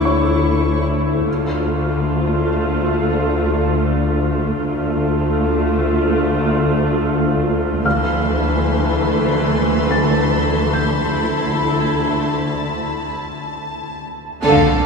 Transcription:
0, 0, Header, 1, 10, 480
1, 0, Start_track
1, 0, Tempo, 821918
1, 743, Time_signature, 4, 2, 24, 8
1, 8676, End_track
2, 0, Start_track
2, 0, Title_t, "Felt piano"
2, 0, Program_c, 0, 0
2, 0, Control_c, 0, 64, 127
2, 29, Note_on_c, 0, 73, 27
2, 30, Note_on_c, 0, 85, 39
2, 754, Control_c, 0, 64, 0
2, 841, Control_c, 0, 64, 127
2, 1443, Note_off_c, 0, 73, 0
2, 1444, Note_off_c, 0, 85, 0
2, 4588, Note_on_c, 0, 89, 42
2, 4589, Note_on_c, 0, 77, 34
2, 4596, Control_c, 0, 64, 0
2, 4681, Control_c, 0, 64, 127
2, 5786, Note_on_c, 0, 93, 47
2, 6002, Note_off_c, 0, 89, 0
2, 6003, Note_off_c, 0, 77, 0
2, 6268, Note_on_c, 0, 91, 33
2, 7202, Note_off_c, 0, 93, 0
2, 7442, Note_off_c, 0, 91, 0
2, 8433, Control_c, 0, 64, 0
2, 8536, Control_c, 0, 64, 127
2, 8676, End_track
3, 0, Start_track
3, 0, Title_t, "Violin section"
3, 0, Program_c, 1, 48
3, 0, Note_on_c, 1, 85, 27
3, 486, Note_off_c, 1, 85, 0
3, 4583, Note_on_c, 1, 81, 41
3, 4585, Note_on_c, 1, 84, 40
3, 4586, Note_on_c, 1, 83, 40
3, 7201, Note_off_c, 1, 84, 0
3, 7682, Note_off_c, 1, 83, 0
3, 8160, Note_off_c, 1, 81, 0
3, 8428, Note_on_c, 1, 81, 29
3, 8430, Note_on_c, 1, 86, 29
3, 8676, Note_off_c, 1, 81, 0
3, 8676, Note_off_c, 1, 86, 0
3, 8676, End_track
4, 0, Start_track
4, 0, Title_t, "Violin section"
4, 0, Program_c, 2, 48
4, 8421, Note_on_c, 2, 77, 51
4, 8676, Note_off_c, 2, 77, 0
4, 8676, End_track
5, 0, Start_track
5, 0, Title_t, "Violin section"
5, 0, Program_c, 3, 48
5, 8424, Note_on_c, 3, 69, 43
5, 8676, Note_off_c, 3, 69, 0
5, 8676, End_track
6, 0, Start_track
6, 0, Title_t, "Viola section"
6, 0, Program_c, 4, 48
6, 0, Note_on_c, 4, 57, 43
6, 0, Note_on_c, 4, 64, 45
6, 721, Note_off_c, 4, 57, 0
6, 722, Note_off_c, 4, 64, 0
6, 747, Note_on_c, 4, 65, 52
6, 751, Note_on_c, 4, 57, 55
6, 2642, Note_off_c, 4, 65, 0
6, 2644, Note_off_c, 4, 57, 0
6, 2667, Note_on_c, 4, 57, 60
6, 2668, Note_on_c, 4, 65, 53
6, 4562, Note_off_c, 4, 57, 0
6, 4562, Note_off_c, 4, 65, 0
6, 4585, Note_on_c, 4, 52, 59
6, 4586, Note_on_c, 4, 57, 58
6, 6481, Note_off_c, 4, 52, 0
6, 6481, Note_off_c, 4, 57, 0
6, 6505, Note_on_c, 4, 57, 44
6, 6507, Note_on_c, 4, 64, 46
6, 7441, Note_off_c, 4, 57, 0
6, 7442, Note_off_c, 4, 64, 0
6, 8426, Note_on_c, 4, 57, 50
6, 8676, Note_off_c, 4, 57, 0
6, 8676, End_track
7, 0, Start_track
7, 0, Title_t, "Cello section"
7, 0, Program_c, 5, 48
7, 8420, Note_on_c, 5, 50, 67
7, 8565, Note_off_c, 5, 50, 0
7, 8676, End_track
8, 0, Start_track
8, 0, Title_t, "Cello section"
8, 0, Program_c, 6, 48
8, 0, Note_on_c, 6, 38, 43
8, 723, Note_off_c, 6, 38, 0
8, 748, Note_on_c, 6, 38, 54
8, 2643, Note_off_c, 6, 38, 0
8, 2664, Note_on_c, 6, 38, 58
8, 4560, Note_off_c, 6, 38, 0
8, 4587, Note_on_c, 6, 38, 56
8, 6482, Note_off_c, 6, 38, 0
8, 6503, Note_on_c, 6, 38, 43
8, 7444, Note_off_c, 6, 38, 0
8, 8422, Note_on_c, 6, 50, 51
8, 8676, Note_off_c, 6, 50, 0
8, 8676, End_track
9, 0, Start_track
9, 0, Title_t, "Double bass section"
9, 0, Program_c, 7, 48
9, 0, Note_on_c, 7, 38, 42
9, 720, Note_off_c, 7, 38, 0
9, 749, Note_on_c, 7, 38, 48
9, 2643, Note_off_c, 7, 38, 0
9, 2666, Note_on_c, 7, 38, 56
9, 4562, Note_off_c, 7, 38, 0
9, 4589, Note_on_c, 7, 38, 52
9, 6483, Note_off_c, 7, 38, 0
9, 6504, Note_on_c, 7, 38, 42
9, 7445, Note_off_c, 7, 38, 0
9, 8427, Note_on_c, 7, 38, 52
9, 8676, Note_off_c, 7, 38, 0
9, 8676, End_track
10, 0, Start_track
10, 0, Title_t, "Impact"
10, 0, Program_c, 8, 103
10, 8425, Note_on_c, 8, 60, 44
10, 8676, Note_off_c, 8, 60, 0
10, 8676, End_track
0, 0, End_of_file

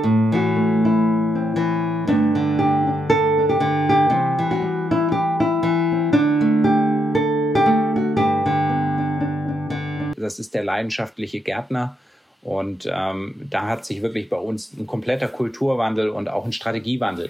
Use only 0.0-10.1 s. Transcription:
0, 0, Header, 1, 2, 480
1, 0, Start_track
1, 0, Key_signature, 1, "major"
1, 0, Tempo, 508044
1, 38, Time_signature, 4, 2, 24, 8
1, 9574, End_track
2, 0, Start_track
2, 0, Title_t, "Nylon-string guitar"
2, 0, Program_c, 0, 24
2, 0, Note_on_c, 0, 69, 89
2, 32, Note_on_c, 0, 45, 61
2, 304, Note_on_c, 0, 52, 70
2, 316, Note_off_c, 0, 69, 0
2, 329, Note_on_c, 0, 66, 78
2, 529, Note_on_c, 0, 57, 46
2, 798, Note_off_c, 0, 66, 0
2, 804, Note_on_c, 0, 64, 77
2, 1278, Note_on_c, 0, 60, 44
2, 1463, Note_off_c, 0, 52, 0
2, 1474, Note_on_c, 0, 52, 63
2, 1931, Note_off_c, 0, 52, 0
2, 1939, Note_off_c, 0, 57, 0
2, 1939, Note_off_c, 0, 60, 0
2, 1956, Note_off_c, 0, 45, 0
2, 1960, Note_on_c, 0, 43, 72
2, 1968, Note_off_c, 0, 64, 0
2, 1969, Note_on_c, 0, 50, 41
2, 1969, Note_on_c, 0, 62, 94
2, 1975, Note_on_c, 0, 57, 44
2, 2210, Note_off_c, 0, 50, 0
2, 2222, Note_on_c, 0, 50, 62
2, 2445, Note_on_c, 0, 67, 87
2, 2700, Note_off_c, 0, 62, 0
2, 2712, Note_on_c, 0, 62, 42
2, 2922, Note_off_c, 0, 67, 0
2, 2925, Note_on_c, 0, 69, 109
2, 3185, Note_off_c, 0, 62, 0
2, 3196, Note_on_c, 0, 62, 45
2, 3296, Note_off_c, 0, 69, 0
2, 3301, Note_on_c, 0, 67, 90
2, 3393, Note_off_c, 0, 50, 0
2, 3405, Note_on_c, 0, 50, 74
2, 3667, Note_off_c, 0, 67, 0
2, 3679, Note_on_c, 0, 67, 84
2, 3855, Note_off_c, 0, 43, 0
2, 3859, Note_off_c, 0, 62, 0
2, 3862, Note_off_c, 0, 57, 0
2, 3872, Note_on_c, 0, 48, 65
2, 3874, Note_off_c, 0, 50, 0
2, 3878, Note_on_c, 0, 52, 44
2, 3882, Note_on_c, 0, 55, 48
2, 3893, Note_on_c, 0, 60, 45
2, 4140, Note_off_c, 0, 52, 0
2, 4143, Note_on_c, 0, 52, 60
2, 4144, Note_off_c, 0, 48, 0
2, 4257, Note_off_c, 0, 67, 0
2, 4261, Note_on_c, 0, 66, 93
2, 4353, Note_off_c, 0, 55, 0
2, 4364, Note_on_c, 0, 55, 51
2, 4631, Note_off_c, 0, 66, 0
2, 4640, Note_on_c, 0, 64, 85
2, 4833, Note_off_c, 0, 64, 0
2, 4836, Note_on_c, 0, 67, 92
2, 5099, Note_off_c, 0, 67, 0
2, 5103, Note_on_c, 0, 64, 75
2, 5306, Note_off_c, 0, 52, 0
2, 5317, Note_on_c, 0, 52, 74
2, 5581, Note_off_c, 0, 60, 0
2, 5592, Note_on_c, 0, 60, 43
2, 5773, Note_off_c, 0, 52, 0
2, 5777, Note_off_c, 0, 60, 0
2, 5789, Note_on_c, 0, 62, 106
2, 5796, Note_on_c, 0, 50, 62
2, 5798, Note_off_c, 0, 64, 0
2, 5802, Note_off_c, 0, 55, 0
2, 6054, Note_on_c, 0, 57, 68
2, 6275, Note_on_c, 0, 67, 97
2, 6750, Note_off_c, 0, 67, 0
2, 6754, Note_off_c, 0, 62, 0
2, 6754, Note_on_c, 0, 69, 104
2, 7131, Note_off_c, 0, 69, 0
2, 7135, Note_on_c, 0, 67, 99
2, 7225, Note_off_c, 0, 57, 0
2, 7237, Note_on_c, 0, 57, 70
2, 7508, Note_off_c, 0, 67, 0
2, 7520, Note_on_c, 0, 66, 85
2, 7693, Note_off_c, 0, 57, 0
2, 7712, Note_off_c, 0, 66, 0
2, 7716, Note_on_c, 0, 67, 97
2, 7720, Note_on_c, 0, 43, 64
2, 7979, Note_off_c, 0, 50, 0
2, 7990, Note_on_c, 0, 50, 59
2, 8213, Note_on_c, 0, 59, 48
2, 8484, Note_on_c, 0, 62, 45
2, 8686, Note_off_c, 0, 62, 0
2, 8697, Note_on_c, 0, 62, 51
2, 8950, Note_off_c, 0, 62, 0
2, 8961, Note_on_c, 0, 62, 41
2, 9155, Note_off_c, 0, 50, 0
2, 9167, Note_on_c, 0, 50, 66
2, 9434, Note_off_c, 0, 62, 0
2, 9445, Note_on_c, 0, 62, 46
2, 9574, Note_off_c, 0, 43, 0
2, 9574, Note_off_c, 0, 50, 0
2, 9574, Note_off_c, 0, 59, 0
2, 9574, Note_off_c, 0, 62, 0
2, 9574, Note_off_c, 0, 67, 0
2, 9574, End_track
0, 0, End_of_file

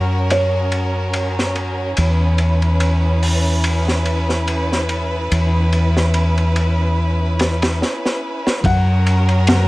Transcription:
0, 0, Header, 1, 5, 480
1, 0, Start_track
1, 0, Tempo, 833333
1, 1136, Time_signature, 4, 2, 24, 8
1, 5572, End_track
2, 0, Start_track
2, 0, Title_t, "Felt piano"
2, 0, Program_c, 0, 0
2, 0, Note_on_c, 0, 70, 83
2, 181, Note_on_c, 0, 73, 95
2, 210, Note_off_c, 0, 70, 0
2, 876, Note_off_c, 0, 73, 0
2, 4986, Note_on_c, 0, 78, 110
2, 5572, Note_off_c, 0, 78, 0
2, 5572, End_track
3, 0, Start_track
3, 0, Title_t, "Violin section"
3, 0, Program_c, 1, 48
3, 0, Note_on_c, 1, 61, 61
3, 0, Note_on_c, 1, 66, 60
3, 0, Note_on_c, 1, 70, 75
3, 1115, Note_off_c, 1, 66, 0
3, 1115, Note_off_c, 1, 70, 0
3, 1137, Note_on_c, 1, 71, 76
3, 1138, Note_on_c, 1, 64, 64
3, 4954, Note_off_c, 1, 64, 0
3, 4954, Note_off_c, 1, 71, 0
3, 4955, Note_off_c, 1, 61, 0
3, 4980, Note_on_c, 1, 61, 78
3, 4980, Note_on_c, 1, 70, 88
3, 4981, Note_on_c, 1, 66, 70
3, 5572, Note_off_c, 1, 61, 0
3, 5572, Note_off_c, 1, 66, 0
3, 5572, Note_off_c, 1, 70, 0
3, 5572, End_track
4, 0, Start_track
4, 0, Title_t, "Fingered electric bass"
4, 0, Program_c, 2, 33
4, 0, Note_on_c, 2, 42, 66
4, 1118, Note_off_c, 2, 42, 0
4, 1141, Note_on_c, 2, 40, 75
4, 3037, Note_off_c, 2, 40, 0
4, 3063, Note_on_c, 2, 40, 70
4, 4500, Note_off_c, 2, 40, 0
4, 4979, Note_on_c, 2, 42, 84
4, 5572, Note_off_c, 2, 42, 0
4, 5572, End_track
5, 0, Start_track
5, 0, Title_t, "Drums"
5, 175, Note_on_c, 9, 51, 73
5, 233, Note_off_c, 9, 51, 0
5, 413, Note_on_c, 9, 51, 53
5, 471, Note_off_c, 9, 51, 0
5, 654, Note_on_c, 9, 51, 76
5, 711, Note_off_c, 9, 51, 0
5, 800, Note_on_c, 9, 38, 46
5, 857, Note_off_c, 9, 38, 0
5, 896, Note_on_c, 9, 51, 49
5, 953, Note_off_c, 9, 51, 0
5, 1133, Note_on_c, 9, 51, 81
5, 1191, Note_off_c, 9, 51, 0
5, 1372, Note_on_c, 9, 51, 52
5, 1430, Note_off_c, 9, 51, 0
5, 1509, Note_on_c, 9, 51, 36
5, 1567, Note_off_c, 9, 51, 0
5, 1614, Note_on_c, 9, 51, 67
5, 1672, Note_off_c, 9, 51, 0
5, 1859, Note_on_c, 9, 46, 75
5, 1916, Note_off_c, 9, 46, 0
5, 2095, Note_on_c, 9, 51, 84
5, 2153, Note_off_c, 9, 51, 0
5, 2237, Note_on_c, 9, 38, 48
5, 2294, Note_off_c, 9, 38, 0
5, 2335, Note_on_c, 9, 51, 54
5, 2393, Note_off_c, 9, 51, 0
5, 2473, Note_on_c, 9, 38, 34
5, 2531, Note_off_c, 9, 38, 0
5, 2578, Note_on_c, 9, 51, 66
5, 2635, Note_off_c, 9, 51, 0
5, 2721, Note_on_c, 9, 38, 37
5, 2778, Note_off_c, 9, 38, 0
5, 2816, Note_on_c, 9, 51, 57
5, 2874, Note_off_c, 9, 51, 0
5, 3062, Note_on_c, 9, 51, 86
5, 3120, Note_off_c, 9, 51, 0
5, 3297, Note_on_c, 9, 51, 54
5, 3355, Note_off_c, 9, 51, 0
5, 3437, Note_on_c, 9, 38, 51
5, 3494, Note_off_c, 9, 38, 0
5, 3536, Note_on_c, 9, 51, 71
5, 3593, Note_off_c, 9, 51, 0
5, 3672, Note_on_c, 9, 51, 41
5, 3730, Note_off_c, 9, 51, 0
5, 3778, Note_on_c, 9, 51, 64
5, 3835, Note_off_c, 9, 51, 0
5, 4259, Note_on_c, 9, 51, 62
5, 4266, Note_on_c, 9, 38, 91
5, 4316, Note_off_c, 9, 51, 0
5, 4324, Note_off_c, 9, 38, 0
5, 4391, Note_on_c, 9, 51, 61
5, 4395, Note_on_c, 9, 38, 90
5, 4448, Note_off_c, 9, 51, 0
5, 4452, Note_off_c, 9, 38, 0
5, 4506, Note_on_c, 9, 38, 56
5, 4563, Note_off_c, 9, 38, 0
5, 4640, Note_on_c, 9, 38, 52
5, 4697, Note_off_c, 9, 38, 0
5, 4877, Note_on_c, 9, 38, 69
5, 4935, Note_off_c, 9, 38, 0
5, 4976, Note_on_c, 9, 36, 94
5, 4980, Note_on_c, 9, 51, 85
5, 5034, Note_off_c, 9, 36, 0
5, 5038, Note_off_c, 9, 51, 0
5, 5221, Note_on_c, 9, 51, 62
5, 5279, Note_off_c, 9, 51, 0
5, 5349, Note_on_c, 9, 51, 45
5, 5407, Note_off_c, 9, 51, 0
5, 5456, Note_on_c, 9, 51, 86
5, 5463, Note_on_c, 9, 38, 112
5, 5513, Note_off_c, 9, 51, 0
5, 5521, Note_off_c, 9, 38, 0
5, 5572, End_track
0, 0, End_of_file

